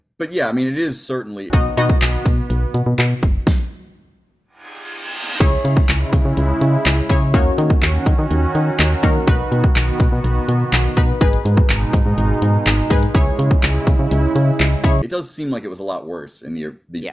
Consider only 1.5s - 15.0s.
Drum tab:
CC |----------------|----------------|x---------------|----------------|
HH |x-x-x-x-x-x-x-x-|----------------|x-x-x-x-x-x-x-x-|x-x-x-x-x-x-x-x-|
CP |----x-------x---|----------------|----x-------x---|----x-------x---|
SD |----------------|o---------------|----------------|----------------|
BD |o--o--o-------o-|o---------------|o--o--o-------o-|o--o--o-------o-|

CC |----------------|----------------|----------------|
HH |x-x-x-x-x-x-x-x-|xxx-x-x-x-x-x-ox|x-x-x-x-x-x-x-x-|
CP |----x-------x---|----x-------x---|----x-------x---|
SD |----------------|----------------|----------------|
BD |o--o--o-------o-|o--o--o-------o-|o--o--o-------o-|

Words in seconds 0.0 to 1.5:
But yeah, I mean, it is certainly.